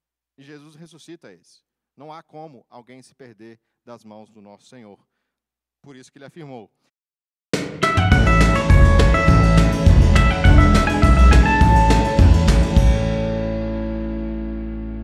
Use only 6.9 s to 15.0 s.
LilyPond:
<<
  \new Staff \with { instrumentName = "Clean electric guitar" } { \time 4/4 \key a \major \tempo 4 = 207 r2. e''8 fis''8 | fis''8 e''4 cis''8 cis''4. e''8~ | e''4. r4. e''8 fis''8 | fis''8 e''4 gis''8 e''8 e''8 gis''8 a''8~ |
a''2~ a''8 r4. | r1 | r1 | }
  \new Staff \with { instrumentName = "Steel-string acoustic guitar" } { \time 4/4 \key a \major r1 | <a, e a cis' e'>8 <a cis' e'>8 <a, e a cis' e'>8 <a cis' e'>8 <e a cis' e'>8 <a cis' e'>8 <a, e a cis' e'>8 <a cis' e'>8 | <a, e a cis' e'>8 <a cis' e'>8 <a, e a cis' e'>8 <a cis' e'>8 <e a cis' e'>8 <a cis' e'>8 <a, e a cis' e'>8 <a cis' e'>8 | <e, b, e gis d' e'>8 <e gis d' e'>8 <e, b, e gis d' e'>8 <e gis d' e'>8 <e gis d' e'>8 <e gis d' e'>8 <e, b, e gis d' e'>8 <e gis d' e'>8 |
<a, e a cis' e'>8 <a cis' e'>8 <a, e a cis' e'>8 <a cis' e'>8 <e a cis' e'>8 <a cis' e'>8 <a, e a cis' e'>8 <a cis' e'>8 | <a, e a cis' e'>1~ | <a, e a cis' e'>1 | }
  \new Staff \with { instrumentName = "Upright bass" } { \clef bass \time 4/4 \key a \major r1 | a,,4. r8 e,,4. r8 | a,,4. r8 e,,4. r8 | e,,4. r8 b,,4. r8 |
a,,4. r8 e,4. r8 | a,,1~ | a,,1 | }
  \new DrumStaff \with { instrumentName = "Drums" } \drummode { \time 4/4 r4 r4 sn4 sn8 toml8 | <bd cymr>8 cymr8 <cymr sn>8 <cymr sn>8 <bd cymr>8 cymr8 <bd cymr sn>8 cymr8 | <bd cymr>8 cymr8 <cymr sn>8 cymr8 <bd cymr>8 cymr8 <bd cymr sn>8 cymr8 | <bd cymr>8 cymr8 <cymr sn>8 cymr8 <bd cymr>8 cymr8 <bd cymr sn>8 cymr8 |
<bd cymr>8 cymr8 <cymr sn>8 cymr8 <bd cymr>8 cymr8 <bd cymr sn>8 cymr8 | <cymc bd>4 r4 r4 r4 | r4 r4 r4 r4 | }
>>